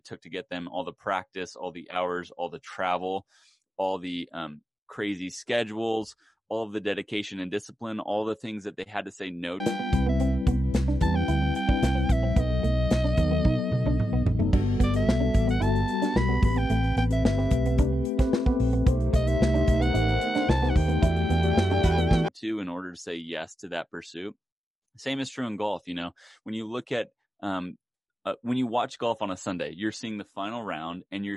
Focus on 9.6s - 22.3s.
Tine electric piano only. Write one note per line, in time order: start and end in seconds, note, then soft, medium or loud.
9.60 9.93 G3 medium
9.60 9.95 D4 medium
9.60 9.95 F4 medium
9.60 9.93 B4 medium
9.93 10.79 G3 medium
9.93 10.80 C4 medium
9.93 10.80 E4 medium
9.93 10.80 B4 medium
11.01 11.49 G3 medium
11.01 11.49 C4 medium
11.01 11.49 E4 medium
11.01 11.49 B4 medium
11.68 12.16 G3 medium
11.68 12.16 C4 medium
11.68 12.16 E4 medium
11.68 12.17 B4 medium
12.36 12.94 F#3 medium
12.36 12.94 B3 medium
12.36 12.94 D#4 medium
12.36 12.94 A4 medium
13.17 13.94 F#3 medium
13.17 13.94 B3 medium
13.17 13.94 D#4 medium
13.17 13.94 A4 medium
14.39 14.49 F#3 medium
14.39 14.49 B3 medium
14.39 14.49 D#4 medium
14.39 14.49 A4 medium
14.53 14.82 G3 medium
14.53 14.82 B3 medium
14.53 14.82 F#4 medium
14.53 14.82 A4 medium
14.93 15.13 G3 medium
14.93 15.13 B3 medium
14.93 15.13 F#4 medium
14.93 15.13 A4 medium
15.21 15.49 G3 medium
15.21 15.50 B3 medium
15.21 15.50 F#4 medium
15.21 15.50 A4 medium
15.61 15.90 G3 medium
15.61 15.90 B3 medium
15.61 15.90 F#4 medium
15.61 15.91 A4 medium
16.02 16.21 G3 medium
16.02 16.21 B3 medium
16.02 16.22 F#4 medium
16.02 16.22 A4 medium
16.30 16.43 G3 medium
16.30 16.43 B3 medium
16.30 16.44 F#4 medium
16.30 16.44 A4 medium
16.44 16.98 A3 medium
16.44 16.50 B3 medium
16.44 16.98 G4 medium
16.44 16.98 B4 medium
16.51 17.01 C4 medium
17.10 17.29 A3 medium
17.10 17.29 C4 medium
17.10 17.30 G4 medium
17.10 17.30 B4 medium
17.37 17.66 A3 medium
17.37 17.66 C4 medium
17.37 17.66 G4 medium
17.37 17.66 B4 medium
17.77 18.06 A3 medium
17.77 18.06 C4 medium
17.77 18.07 G4 medium
17.77 18.07 B4 medium
18.18 18.38 A3 medium
18.18 18.38 C4 medium
18.18 18.38 G4 medium
18.18 18.38 B4 medium
18.45 18.74 A3 medium
18.45 18.74 C4 medium
18.45 18.75 G4 medium
18.45 18.75 B4 loud
18.86 19.15 A3 medium
18.86 19.15 D#4 medium
18.86 19.16 G4 medium
18.86 19.16 C5 medium
19.27 19.46 A3 medium
19.27 19.46 D#4 medium
19.27 19.47 G4 medium
19.27 19.47 C5 medium
19.54 19.83 A3 medium
19.54 19.83 D#4 medium
19.54 19.83 G4 medium
19.54 19.83 C5 medium
19.93 20.23 A3 medium
19.93 20.23 D#4 medium
19.93 20.23 G4 medium
19.93 20.23 C5 medium
20.35 20.54 A3 medium
20.35 20.54 D#4 medium
20.35 20.55 G4 medium
20.35 20.55 C5 medium
20.62 20.91 A3 medium
20.62 20.91 D#4 medium
20.62 20.91 G4 medium
20.62 20.91 C5 medium
21.02 21.31 A3 medium
21.02 21.31 F#4 medium
21.02 21.31 G4 medium
21.02 21.32 D5 medium
21.43 21.62 A3 medium
21.43 21.63 F#4 medium
21.43 21.63 G4 medium
21.43 21.63 D5 medium
21.70 21.99 A3 medium
21.70 21.99 F#4 medium
21.70 21.99 G4 medium
21.70 21.99 D5 loud
22.10 22.28 A3 medium
22.10 22.28 F#4 medium
22.10 22.28 G4 medium
22.10 22.28 D5 medium